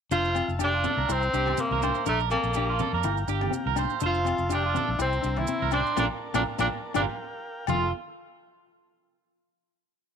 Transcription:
0.11 fingered electric bass F1, clean electric guitar D4 C5, tenor saxophone F4, transistor combo organ E5 F5 A5, cajon bass, maracas
0.25 maracas
0.35 clean electric guitar C4, cajon slap, low agogo, maracas
0.48 fingered electric bass F1, maracas
0.59 clean electric guitar D4 G4, cajon bass, cajon slap, low agogo, maracas
0.64 tenor saxophone D4
0.74 clean electric guitar F4
0.84 clean electric guitar C4 A4, cajon bass, high conga, low conga, maracas
0.97 fingered electric bass C2, clean electric guitar A#4
1.08 fingered electric bass C2, tenor saxophone C4, clean electric guitar E4, transistor combo organ C5 E5 A#5, cajon bass, cajon slap, low agogo, maracas
1.22 maracas
1.33 fingered electric bass C2, clean electric guitar D4 G4, maracas
1.46 cajon slap, high conga, low agogo
1.57 tenor saxophone A#3, clean electric guitar C4, cajon bass, maracas
1.71 fingered electric bass C2, clean electric guitar A#4, high conga
1.82 clean electric guitar D4 C5, cajon slap, low conga, low agogo, maracas
1.95 maracas
2.05 fingered electric bass A#1, tenor saxophone A3, clean electric guitar D4 A#4, transistor combo organ D5 A5, cajon bass, maracas
2.20 maracas
2.30 tenor saxophone A#3, clean electric guitar C4 A4, cajon slap, low agogo, maracas
2.43 fingered electric bass A#1, maracas
2.54 clean electric guitar D4 G4, cajon bass, cajon slap, low agogo, maracas
2.70 clean electric guitar F4
2.79 clean electric guitar C4 A4, cajon bass, high conga, low conga, maracas
2.93 fingered electric bass F2, clean electric guitar A#4
3.03 fingered electric bass G1, clean electric guitar E4, transistor combo organ F5 G5, cajon bass, cajon slap, low agogo, maracas
3.17 maracas
3.28 fingered electric bass G1, clean electric guitar D4 G4, cajon slap, maracas
3.41 cajon slap, high conga, low agogo
3.51 clean electric guitar C4, cajon bass, maracas
3.66 fingered electric bass C2, clean electric guitar A#4, high conga
3.76 clean electric guitar D4 C5, cajon slap, low conga, low agogo, maracas
3.90 maracas
3.99 fingered electric bass F1, clean electric guitar D4, transistor combo organ E5 A5, cajon bass, maracas
4.04 tenor saxophone F4, clean electric guitar C5
4.14 maracas
4.25 clean electric guitar C4, muted clean electric guitar stroke, cajon slap, low agogo, maracas
4.38 fingered electric bass F1, maracas
4.49 clean electric guitar D4 G4, cajon bass, cajon slap, low agogo, maracas
4.54 tenor saxophone D4
4.66 clean electric guitar F4
4.74 clean electric guitar C4 A4, cajon bass, high conga, low conga, maracas
4.88 fingered electric bass A#1
4.99 fingered electric bass C2, tenor saxophone C4, clean electric guitar E4, transistor combo organ C5 A#5, cajon bass, cajon slap, low agogo, maracas
5.13 maracas
5.22 fingered electric bass C2, clean electric guitar D4, maracas
5.26 muted clean electric guitar stroke
5.36 tenor saxophone E4, cajon slap, high conga, low agogo
5.47 clean electric guitar C4, cajon bass, maracas
5.62 fingered electric bass C2, clean electric guitar A#4, high conga
5.71 clean electric guitar D4 C5, tenor saxophone D4, cajon slap, low conga, low agogo, maracas
5.86 maracas
5.95 fingered electric bass A#1, clean electric guitar A#3 D4 F4 A4 A#4, transistor combo organ A#4 D5 A5, cajon bass, cajon slap, low conga, low agogo, maracas
5.99 tenor saxophone D4
6.34 fingered electric bass A#1, clean electric guitar A#3 D4 F4 A4 A#4, tenor saxophone D4, cajon bass, cajon slap, low conga, low agogo, maracas
6.58 fingered electric bass A#1, clean electric guitar A#3 D4 F4 A4 A#4, tenor saxophone D4, cajon bass, cajon slap, low conga, low agogo, maracas
6.94 fingered electric bass G1, clean electric guitar D4 F4 G4 A#4, tenor saxophone D4, transistor combo organ F5 G5, cajon bass, cajon slap, low conga, low agogo, maracas
7.67 fingered electric bass F1, clean electric guitar F3 F4, tenor saxophone F4, transistor combo organ A4 E5 F5, cajon bass, high conga, low agogo, maracas

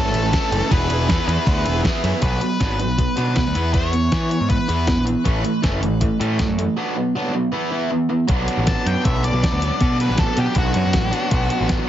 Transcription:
Already playing: picked electric bass G#1, distorted electric guitar E3 A3 C#4 A4, lead electric guitar A4
0.06 snare
0.14 picked electric bass A1, ride
0.31 distorted electric guitar E3 A3 C#4 A4, kick, snare, ride
0.50 picked electric bass F#1, distorted electric guitar A3 C#4 A4, ride
0.69 picked electric bass E1, distorted electric guitar E3 B3 E4 G#4, lead electric guitar B4, kick, ride
0.88 picked electric bass E1, distorted electric guitar B3 E4 G#4, ride
1.07 picked electric bass E2, distorted electric guitar E3 B3 E4 G#4, kick, snare, ride
1.26 picked electric bass E2, distorted electric guitar B3 E4 G#4, ride
1.46 picked electric bass D2, kick, ride
1.65 picked electric bass E1, ride
1.84 distorted electric guitar E3 B3 E4 G#4, kick, snare, ride
2.03 picked electric bass F#2, distorted electric guitar B3 E4 G#4, ride
2.22 picked electric bass B1, distorted electric guitar F#3 B3 D4, lead electric guitar B4, kick, closed hi-hat
2.41 distorted electric guitar F#3 B3, closed hi-hat
2.60 picked electric bass G#1, distorted electric guitar F#3 B3 D4, kick, snare, closed hi-hat
2.80 distorted electric guitar F#3 B3, closed hi-hat
2.89 picked electric bass B1
2.98 distorted electric guitar F#3 B3, kick, closed hi-hat
3.16 picked electric bass B2, distorted electric guitar F#3 B3 D4, closed hi-hat
3.35 distorted electric guitar F#3 B3, lead electric guitar B4, kick, snare, closed hi-hat
3.47 picked electric bass D2
3.55 picked electric bass E2, distorted electric guitar E3 B3 E4, closed hi-hat
3.73 distorted electric guitar E3 B3 E4, lead electric guitar C#5, kick, closed hi-hat
3.92 distorted electric guitar E3 B3, closed hi-hat
4.11 distorted electric guitar E3 B3 E4, picked electric bass E3, kick, snare, closed hi-hat
4.30 distorted electric guitar E3 B3, closed hi-hat
4.41 picked electric bass G#2
4.49 distorted electric guitar E3 B3, lead electric guitar B4, kick, closed hi-hat
4.68 picked electric bass E2, distorted electric guitar E3 B3 E4, closed hi-hat
4.87 distorted electric guitar E3 B3, kick, snare, closed hi-hat
4.97 picked electric bass A#1
5.05 distorted electric guitar E3 B3, closed hi-hat
5.24 picked electric bass A1, distorted electric guitar E3 A3 C#4, kick, closed hi-hat
5.44 distorted electric guitar E3 A3, closed hi-hat
5.62 picked electric bass F#1, distorted electric guitar E3 A3 C#4, kick, snare, closed hi-hat
5.81 distorted electric guitar E3 A3, closed hi-hat
5.91 picked electric bass A1
6.01 distorted electric guitar E3 A3, kick, closed hi-hat
6.20 picked electric bass A2, distorted electric guitar E3 A3 C#4, closed hi-hat
6.39 distorted electric guitar E3 A3, kick, snare, closed hi-hat
6.48 picked electric bass F#2
6.58 distorted electric guitar E3 A3, closed hi-hat
6.77 distorted electric guitar F#3 B3 D4
6.97 distorted electric guitar F#3 B3
7.15 distorted electric guitar F#3 B3 D4
7.34 distorted electric guitar F#3 B3
7.52 distorted electric guitar E3 B3 E4
7.71 distorted electric guitar E3 B3 E4
7.91 distorted electric guitar E3 B3
8.09 distorted electric guitar E3 B3
8.28 picked electric bass B1, distorted electric guitar F#3 B3 D4, kick, closed hi-hat
8.48 closed hi-hat
8.57 picked electric bass A1
8.67 lead electric guitar A5, kick, snare, closed hi-hat
8.86 picked electric bass F#2, lead electric guitar G5, closed hi-hat
9.04 picked electric bass B1, lead electric guitar E5, kick, closed hi-hat
9.24 lead electric guitar D5, closed hi-hat
9.33 picked electric bass B1
9.43 kick, snare, closed hi-hat
9.52 picked electric bass D2
9.60 distorted electric guitar F#3 B3 D4, closed hi-hat
9.78 picked electric bass B2, distorted electric guitar F#3 B3 D4, kick, closed hi-hat
10.00 lead electric guitar B4, closed hi-hat
10.09 picked electric bass A1
10.18 lead electric guitar A4, kick, snare, closed hi-hat
10.37 picked electric bass B2, lead electric guitar G4, closed hi-hat
10.55 picked electric bass B1, lead electric guitar F#4, kick, closed hi-hat
10.74 picked electric bass F#2, closed hi-hat
10.86 picked electric bass F#2
10.93 picked electric bass A1, kick, snare, closed hi-hat
11.11 distorted electric guitar F#3 B3 D4, closed hi-hat
11.31 picked electric bass B1, distorted electric guitar F#3 B3 D4, kick, closed hi-hat
11.50 closed hi-hat
11.60 picked electric bass A1
11.69 kick, snare, closed hi-hat
11.80 snare

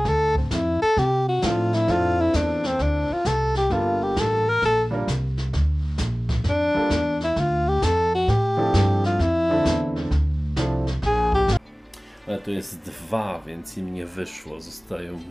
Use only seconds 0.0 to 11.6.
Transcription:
0.05 upright bass D2, tenor saxophone A4, brush sweep, kick, snare
0.35 tenor saxophone C4, kick
0.51 upright bass F2, tenor saxophone E4, kick, snare, hi-hat pedal
0.82 tenor saxophone A4, muted upright bass stroke
0.97 upright bass C3, tenor saxophone G4, brush sweep, kick, snare
1.29 tenor saxophone F#4
1.42 upright bass A2, grand piano F3 C4 D4 E4 A4, tenor saxophone F4, kick, snare, hi-hat pedal
1.73 tenor saxophone E4, snare
1.88 upright bass F2, grand piano C4 D4 E4 F4 A4, tenor saxophone F4, brush sweep, kick, snare
2.21 tenor saxophone E4
2.33 upright bass E2, tenor saxophone D4, kick, snare, hi-hat pedal
2.63 tenor saxophone C4, snare
2.79 upright bass D2, tenor saxophone D4, brush sweep, kick, snare
3.10 tenor saxophone F4, muted upright bass stroke
3.25 upright bass C2, tenor saxophone A4, kick, snare, hi-hat pedal
3.55 tenor saxophone G4, snare
3.70 upright bass G1, grand piano G3 A#3 D4 F4 A4, tenor saxophone F4, brush sweep, kick, snare
4.03 tenor saxophone G4
4.16 upright bass A1, tenor saxophone A4, kick, snare, hi-hat pedal
4.49 tenor saxophone A#4
4.62 upright bass A#1, tenor saxophone A4, brush sweep, kick, snare
4.91 grand piano G3 A#3 D4 F4 A#4
5.08 upright bass C2, kick, snare, hi-hat pedal
5.37 snare
5.53 upright bass D2, brush sweep, kick, snare
5.98 upright bass A#1, kick, snare, hi-hat pedal
6.29 kick, snare
6.44 upright bass F2, brush sweep, kick, snare
6.50 tenor saxophone D4
6.75 grand piano G3 A#3 D4 F4 A4, muted upright bass stroke
6.90 upright bass E2, kick, snare, hi-hat pedal
7.21 snare
7.25 tenor saxophone E4
7.36 upright bass D2, brush sweep, kick, snare
7.40 tenor saxophone F4
7.68 tenor saxophone G4
7.82 upright bass F2, tenor saxophone A4, kick, snare, hi-hat pedal
8.15 tenor saxophone F#4
8.28 upright bass A2, tenor saxophone G4, brush sweep, kick, snare
8.57 grand piano F3 C4 D4 E4 A4
8.74 upright bass G2, kick, snare, hi-hat pedal
9.04 tenor saxophone F4, snare
9.19 upright bass F2, tenor saxophone E4, brush sweep, kick, snare
9.50 grand piano D3 C4 D4 E4 A4
9.65 upright bass E2, kick, snare, hi-hat pedal
9.96 snare
10.11 upright bass D2, brush sweep, kick, snare
10.56 upright bass C2, grand piano F3 C4 D4 E4 A4, kick, snare, hi-hat pedal
10.87 snare
11.02 upright bass A#1, brush sweep, kick, snare
11.06 tenor saxophone G#4
11.32 tenor saxophone G4, kick
11.48 upright bass G#1, kick, snare, hi-hat pedal
11.53 tenor saxophone F4

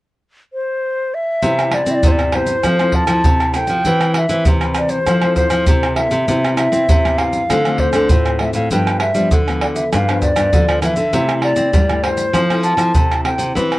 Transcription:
0.53 flute C5
1.14 flute E5
1.42 nylon-string guitar C3 G3 B3 E4, pandeiro, maracas, surdo
1.59 pandeiro, tamborim, maracas
1.72 nylon-string guitar G3 B3 E4, flute D5, pandeiro, tamborim
1.86 nylon-string guitar C4, pandeiro, maracas
1.91 flute D5 E5
2.03 nylon-string guitar G2 C3 G3 B3 E4, pandeiro, maracas, surdo
2.08 flute C5 D5
2.19 pandeiro, tamborim, maracas
2.32 nylon-string guitar G3 B3 E4, flute C5, pandeiro, tamborim
2.47 pandeiro, maracas
2.63 nylon-string guitar F3 C4 E4 A4, pandeiro, tamborim, maracas, surdo
2.79 nylon-string guitar C4 E4 A4, pandeiro, tamborim, maracas
2.92 flute A5, pandeiro, surdo
3.07 nylon-string guitar F3 C4 E4 A4, pandeiro, tamborim, maracas
3.24 nylon-string guitar C3, pandeiro, maracas, surdo
3.40 pandeiro, tamborim, maracas
3.54 nylon-string guitar C4 E4 A4, flute G5, pandeiro, tamborim, maracas
3.67 nylon-string guitar F3, pandeiro, maracas
3.85 nylon-string guitar E3 C4 G4 B4, pandeiro, maracas, surdo
4.01 pandeiro, tamborim, maracas
4.14 flute E5, pandeiro, tamborim
4.29 nylon-string guitar E3 C4 G4 B4, pandeiro, maracas
4.45 nylon-string guitar C3 E3, pandeiro, maracas, surdo
4.61 nylon-string guitar C4 G4 B4, pandeiro, tamborim, maracas
4.75 flute D5, pandeiro, tamborim, maracas
4.89 flute C5, pandeiro, maracas
5.07 nylon-string guitar F3 C4 E4 A4, pandeiro, tamborim, maracas, surdo
5.22 nylon-string guitar C4 E4 A4, pandeiro, tamborim, maracas
5.36 flute C5, pandeiro, maracas, surdo
5.50 nylon-string guitar F3, pandeiro, tamborim, maracas
5.67 nylon-string guitar C3 C4 E4 A4, pandeiro, maracas, surdo
5.83 pandeiro, tamborim, maracas
5.96 nylon-string guitar C4 E4 A4, flute E5, pandeiro, tamborim
6.11 nylon-string guitar C3, pandeiro, maracas
6.28 nylon-string guitar C3 G3 B3 E4, pandeiro, maracas, surdo
6.45 pandeiro, tamborim, maracas
6.57 flute E5, pandeiro, tamborim, maracas
6.72 nylon-string guitar G3 B3 C4 E4, pandeiro, maracas
6.89 nylon-string guitar G2 C3, pandeiro, maracas, surdo
7.04 nylon-string guitar G3 B3 E4, pandeiro, tamborim, maracas
7.18 flute F5, pandeiro, tamborim
7.33 pandeiro, maracas
7.50 nylon-string guitar D3 A3 C4 F4, pandeiro, tamborim, maracas, surdo
7.65 nylon-string guitar A3 C4 F4, pandeiro, tamborim, maracas
7.78 flute C5, pandeiro, surdo
7.93 nylon-string guitar D3, pandeiro, tamborim, maracas
8.09 nylon-string guitar A2 A3 C4 F4, pandeiro, maracas, surdo
8.26 pandeiro, tamborim, maracas
8.39 nylon-string guitar A3 C4 F4, flute E5, pandeiro, tamborim
8.53 nylon-string guitar A2, flute F5, pandeiro, maracas
8.70 nylon-string guitar G2 F3 B3 D4, flute G5, pandeiro, maracas, surdo
8.87 pandeiro, tamborim, maracas
9.00 flute E5, pandeiro, tamborim
9.14 nylon-string guitar F3 G3 B3 D4, pandeiro, maracas
9.31 nylon-string guitar D3, pandeiro, maracas, surdo
9.48 nylon-string guitar F3 B3 D4, pandeiro, tamborim, maracas
9.61 flute D5, pandeiro, tamborim
9.75 flute E5, pandeiro, maracas
9.92 nylon-string guitar G2, flute F5, pandeiro, tamborim, maracas, surdo
10.09 nylon-string guitar F3 B3 D4, pandeiro, tamborim, maracas
10.22 flute D5, pandeiro, maracas, surdo
10.36 nylon-string guitar G2, pandeiro, tamborim, maracas
10.53 nylon-string guitar D3 F3 B3 D4, pandeiro, maracas, surdo
10.68 nylon-string guitar F3, pandeiro, tamborim, maracas
10.82 nylon-string guitar E3 F3 B3 D4, flute E5, pandeiro, tamborim, maracas
10.96 nylon-string guitar D3, pandeiro, maracas
11.13 nylon-string guitar C3 G3 A3 E4, pandeiro, maracas, surdo
11.29 pandeiro, tamborim, maracas
11.42 flute D5, pandeiro, tamborim
11.56 nylon-string guitar G3 A3 C4 E4, pandeiro, maracas
11.73 nylon-string guitar G2 G3, pandeiro, maracas, surdo
11.89 nylon-string guitar G3 A3 E4, pandeiro, tamborim, maracas
12.03 flute C5, pandeiro, tamborim
12.17 pandeiro, maracas
12.34 nylon-string guitar F3 C4 E4 A4, pandeiro, tamborim, maracas, surdo
12.51 nylon-string guitar C4 E4 A4, pandeiro, tamborim, maracas
12.64 flute A5, pandeiro, maracas
12.77 nylon-string guitar F3, pandeiro, tamborim, maracas
12.94 nylon-string guitar C3 C4 E4 A4, pandeiro, maracas, surdo
13.11 pandeiro, tamborim, maracas
13.24 nylon-string guitar C4 E4 A4, flute G5, pandeiro, tamborim
13.38 nylon-string guitar C3, pandeiro, maracas
13.55 nylon-string guitar E3 C4 G4 B4, pandeiro, maracas, surdo
13.72 pandeiro, tamborim, maracas

